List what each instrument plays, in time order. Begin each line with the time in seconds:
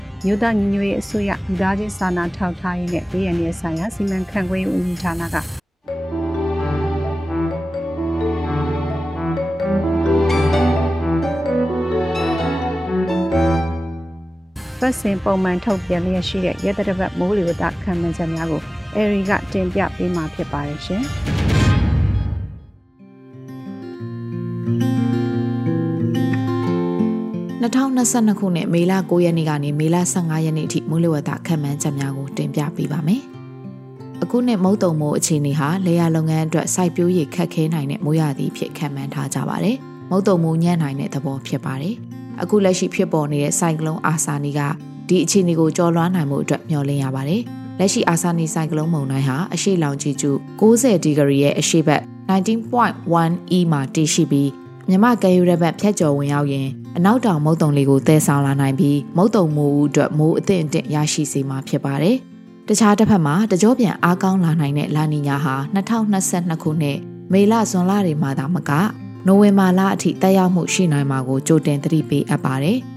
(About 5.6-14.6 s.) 5.87 double bass E2, string section D4 G4, marimba C#5
6.11 grand piano E4
6.34 marimba G4
6.57 pipe organ D3
6.81 grand piano G4
7.04 marimba E5
7.27 pipe organ E3
7.51 marimba C#5
7.74 double bass E2, string section D4 F#4, marimba C#5
7.97 grand piano E4
8.21 marimba A4
8.43 pipe organ D3
8.67 grand piano A4
8.90 marimba E5
9.13 pipe organ E3
9.37 marimba C#5
9.59 double bass E2, pipe organ G3, string section D4 G4, marimba C#5
9.83 grand piano E4
10.06 marimba G4, grand piano B4
10.29 pipe organ D3, violin D6
10.52 pipe organ B3, grand piano G4, marimba D5, violin F#5
10.76 marimba E5
10.98 pipe organ E3
11.22 grand piano D4, marimba C#5, violin G5
11.45 double bass E2, pipe organ B3, string section F#4 A4, marimba C#5
11.69 grand piano F#4
11.92 marimba A4, grand piano C#5
12.15 pipe organ E3, violin E6
12.38 pipe organ C#4, grand piano B4, marimba E5, violin F#5
12.62 marimba F#5
12.85 pipe organ F#3
13.08 grand piano E4, marimba C#5, violin A5
13.31 double bass E2, pipe organ E3, grand piano E4, marimba C#5, violin G5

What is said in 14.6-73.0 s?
ပတ်စဉ်ပုံမှန်ထုတ်ပြန်လျက်ရှိတဲ့ရဲတရပတ်မိုးလေဝသခံမှန်းချက်များကိုအေရီကတင်ပြပေးမှာဖြစ်ပါတယ်ရှင်။ 2022ခုနှစ်မေလ9ရက်နေ့ကနေမေလ15ရက်နေ့အထိမိုးလေဝသခန့်မှန်းချက်များကိုတင်ပြပေးပါမယ်။ အခုနှစ်မုတ်တုံမိုးအခြေအနေဟာလေယာလုပ်ငန်းအတွက်စိုက်ပျိုးရေးခက်ခဲနိုင်တဲ့မိုးရာသီဖြစ်ခန့်မှန်းထားကြပါတယ်။မုတ်တုံမိုးညံ့နိုင်တဲ့သဘောဖြစ်ပါတယ်။အခုလက်ရှိဖြစ်ပေါ်နေတဲ့စိုက်ကလုန်းအာဆာနီကဒီအခြေအနေကိုကျော်လွှားနိုင်မှုအတွက်မျှော်လင့်ရပါတယ်။လက်ရှိအာဆာနီဆိုင်ကလုန်းမုန်တိုင်းဟာအရှိလောင်ကြီးကျ 90ဒီဂရီရဲ့အရှိဘက်19.1 E မှာတည်ရှိပြီး မြမကဲယူတဲ့ဘက်ဖြတ်ကျော်ဝင်ရောက်ရင်အနောက်တောင်မုတ်တုံလေးကိုတည်ဆောင်လာနိုင်ပြီးမုတ်တုံမိုးဦးအတွက်မိုးအသင့်အင့်ရရှိစေမှာဖြစ်ပါတယ်။ တခြားတစ်ဖက်မှာတကြောပြန်အားကောင်းလာနိုင်တဲ့လာနီညာဟာ2022ခုနှစ် မေလဇွန်လတွေမှာသာမကနိုဝင်ဘာလအထိတက်ရောက်မှုရှိနိုင်မှာကိုကြိုတင်သတိပေးအပ်ပါတယ်။